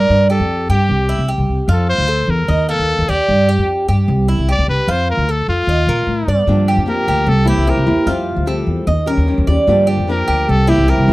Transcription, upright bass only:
0.10 G2
0.40 F2
0.69 G2
0.89 C2
1.18 C2
1.38 C2
1.48 C2
1.68 F2
1.98 D2
2.27 E2
2.48 D#2
2.79 D#2
2.99 D#2
3.09 D#2
3.28 G2
3.58 F2
3.88 G2
4.08 C2
4.38 C2
4.58 C2
4.68 C2
4.87 F2
5.17 D2
5.48 F2
5.67 D#2
5.87 A#2
6.07 A2
6.27 G2
6.47 G2
6.77 F2
7.08 D2
7.27 C2
7.57 C2
7.77 C2
7.87 E2
8.06 F2
8.36 D2
8.67 E2
8.87 D#2
9.17 D#2
9.38 D#2
9.47 D#2
9.67 G2
9.97 F2
10.28 D2
10.49 C2
10.78 C2
10.98 C2
11.08 E2

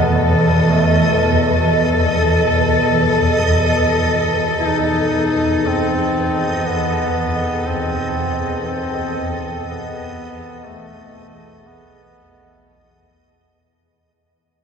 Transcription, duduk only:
Already playing: B3
0.66 A3
4.60 E4
4.67 D#4
5.67 C4
6.67 B3
7.67 C4
8.68 C4
9.68 B3
10.67 A3
11.68 B3

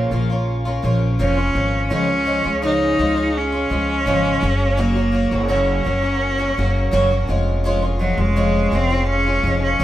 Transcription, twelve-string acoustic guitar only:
Already playing: A#2 A#3 C#4 F4
0.11 F3 A#3 C#4 F4
0.30 A#3 C#4 F4
0.65 A#3 C#4 F4
0.82 F3 A#3 C#4 F4
1.19 A#2 F3 A#3 C#4 F4
1.37 A#3 C#4 F4
1.54 F3 A#3 C#4 F4
1.90 C#3 F3 G#3 C#4 F4
2.07 G#3 C#4 F4
2.25 F3 G#3 C#4 F4
2.44 G#3 C#4 F4
2.62 C#3 F3 G#3 C#4 F4
2.98 F3 G#3 C#4 F4
3.15 G#3 C#4 F4
3.52 G#3 C#4 F4
3.70 F3 G#3 C#4 F4
4.06 C#3 F3 G#3 C#4 F4
4.41 F#3 A#3 C#4 F#4
4.77 F#2 C#3 F#3 A#3 C#4 F#4
4.95 F#3 A#3 C#4 F#4
5.12 F#3 A#3 C#4 F#4
5.31 F#3 A#3 C#4 F#4
5.48 F#2 C#3 F#3 A#3 C#4 F#4
5.85 F#3 A#3 C#4 F#4
6.03 F#3 A#3 C#4 F#4
6.38 F#3 A#3 C#4 F#4
6.57 F#3 A#3 C#4 F#4
6.91 F#2 C#3 F#3 A#3 C#4 F#4
7.10 F#3 A#3 C#4 F#4
7.27 F3 G#3 C#4 F4
7.64 F3 G#3 C#4 F4
7.82 G#3 C#4 F4
7.99 F3 G#3 C#4 F4
8.17 G#3 C#4 F4
8.36 F3 G#3 C#4 F4
8.72 F3 G#3 C#4 F4
8.90 G#3 C#4 F4
9.26 G#3 C#4 F4
9.44 F3 G#3 C#4 F4
9.79 F3

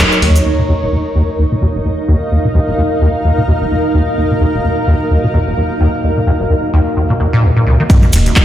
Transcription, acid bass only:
0.22 D#2
0.46 D#2
0.59 A#2
0.69 D#2
0.82 D#1
0.92 D#2
1.15 D#2
1.39 D#2
1.52 A#2
1.62 D#2
1.75 D#1
1.85 D#2
2.08 D#2
2.32 D#2
2.45 A#2
2.55 D#2
2.68 D#1
2.78 D#2
3.01 D#2
3.25 D#2
3.38 A#2
3.48 D#2
3.61 D#1
3.71 D#2
3.94 D#2
4.18 D#2
4.31 A#2
4.41 D#2
4.54 D#1
4.64 D#2
4.87 D#2
5.11 D#2
5.24 A#2
5.34 D#2
5.47 D#1
5.57 D#2
5.81 D#2
6.04 D#2
6.17 A#2
6.27 D#2
6.40 D#1
6.50 D#2
6.74 D#2
6.97 D#2
7.10 A#2
7.20 D#2
7.33 A#2
7.43 D#2
7.57 A#2
7.67 C#2
7.80 D#3
7.90 D#2
8.03 A#2
8.13 D#2
8.26 D#1
8.36 D#2

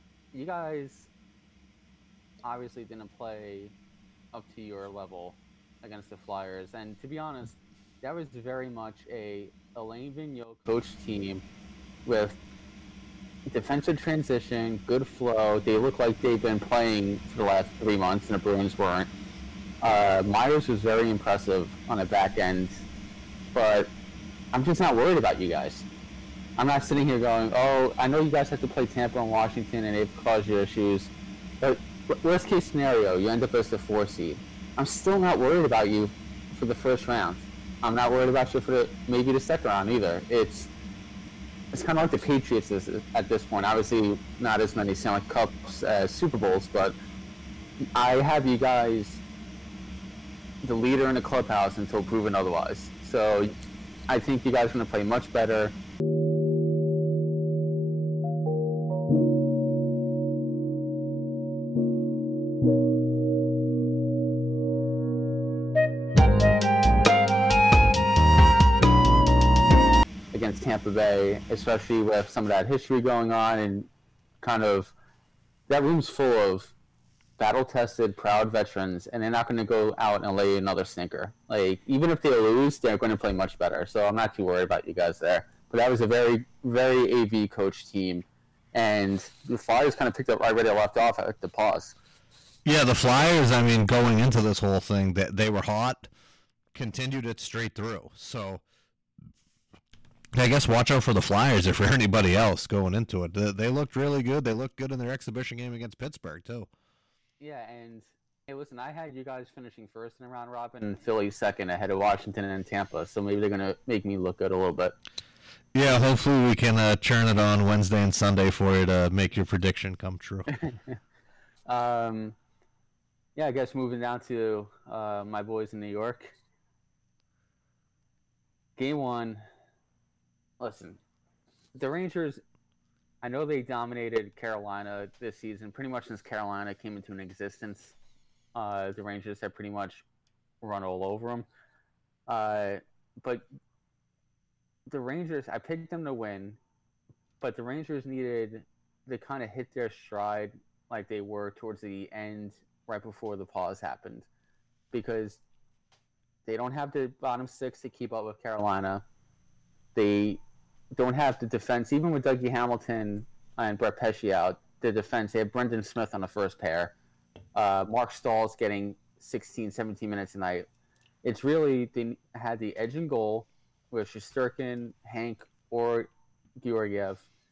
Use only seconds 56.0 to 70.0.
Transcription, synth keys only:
Already playing: D#3 A#3 F4 G4 C#5
58.24 F5
58.46 A#4 G5
58.90 C#5 A#5
59.09 C#3 A#3 D#4
59.14 E4 C#5
59.20 F4
61.75 C#3 A#3 D#4 F4 C#5
62.62 B2 B3 D#4
62.67 A#4 C#5
66.15 G#2 G3 G#3
66.19 A#4 B4
66.28 C5
68.81 B2 F#3 A3 D4 E4 C#5
69.67 A#2 F3 G#3 C4
69.73 D#4 C5
69.78 C#4

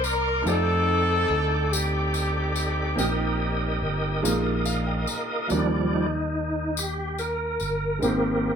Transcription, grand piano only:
Already playing: A#3 C4 D4 G4 C5
0.42 A3 D#4 F4
0.47 G4 D5
2.96 A#2 A#3 D#4 G4
4.22 A#2 G#3 A#3 D#4 F4 A#4
4.66 F5
4.87 G5
5.09 A#5
5.47 D#3 F#3 A#3 D4
5.52 G3 D#4 A#4
7.99 G#2 G#3 C4 D#4
8.04 G4 C5

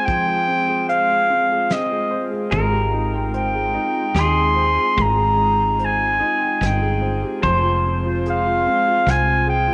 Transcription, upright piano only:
Already playing: C4 G#4 C5
0.07 F3
0.27 G#4
0.48 C4
0.68 G#4
0.89 C5
1.09 G#4
1.30 C4
1.52 G#4
1.71 C4
1.91 G#4
2.11 C5
2.31 G#4
2.51 G#3
2.70 G4
2.93 D#4
3.14 G5
3.34 C5
3.55 G#4
3.74 D#4
4.15 D#4
4.56 C5
4.96 G#3
5.17 G#4
5.37 D#4
5.79 C5
6.19 D#4
6.40 G5
6.61 D#4
6.82 G#4
7.02 C5
7.22 G4
7.41 F3
7.63 F4
7.84 C4
8.05 F4
8.26 G#4
8.45 F4
8.67 C4
8.87 F4
9.07 C4
9.27 F4
9.47 G#4
9.67 F4

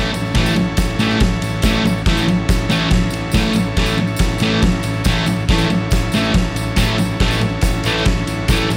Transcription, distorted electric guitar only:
0.35 A2 E3 A3
0.99 A2 E3 A3
1.65 A2 E3 A3
2.07 A2 E3 A3
2.70 A2 E3 A3
3.34 A2 E3 A3
3.77 A2 E3 A3
4.42 A2 E3 A3
5.06 A2 E3 A3
5.49 A2 E3 A3
6.14 A2 E3 A3
6.77 A2 E3 A3
7.21 A2 E3 A3
7.86 A2 E3 A3
8.50 A2 E3 A3

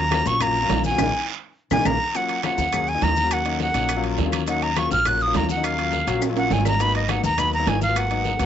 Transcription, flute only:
Already playing: A#5
0.27 C#6
0.42 A#5
0.86 G#5
1.72 G#5
1.86 A#5
2.16 F#5
2.45 F#5
2.89 G#5
3.03 A#5
3.33 F#5
3.62 F#5
4.49 F#5
4.63 A#5
4.78 C#6
4.92 F6
5.07 F#6
5.22 D#6
5.36 A#5
5.51 F#5
5.65 F5
6.38 F#5
6.53 G#5
6.67 A#5
6.82 B5
6.96 D#5
7.10 F#5
7.25 A#5
7.39 B5
7.54 A#5
7.68 G#5
7.82 F5
7.98 F#5

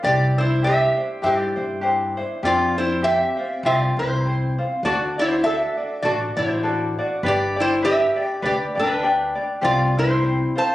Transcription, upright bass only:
0.04 C2
1.23 G2
1.57 G2
2.43 F2
3.63 C2
3.97 C2
4.83 D2
6.03 A1
6.37 A1
7.23 G1
8.42 D2
8.77 D2
9.63 C2

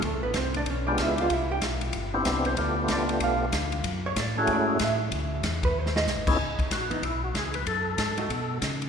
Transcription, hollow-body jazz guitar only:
0.04 A3 A4
0.23 B3 B4
0.37 C4 C5
0.57 D4 D5
0.70 C#4 C#5
0.87 D4 D5
1.02 E4 E5
1.21 F4 F5
1.33 E4 E5
1.51 G4 G5
2.46 C5
2.61 D5
2.93 D5
3.24 F5
4.06 C#5
4.20 D5
4.53 D5
4.84 E5
5.65 B4
5.79 C5
5.97 D#5
6.90 E3 B3 D#4
8.18 A3 D#4 F#4

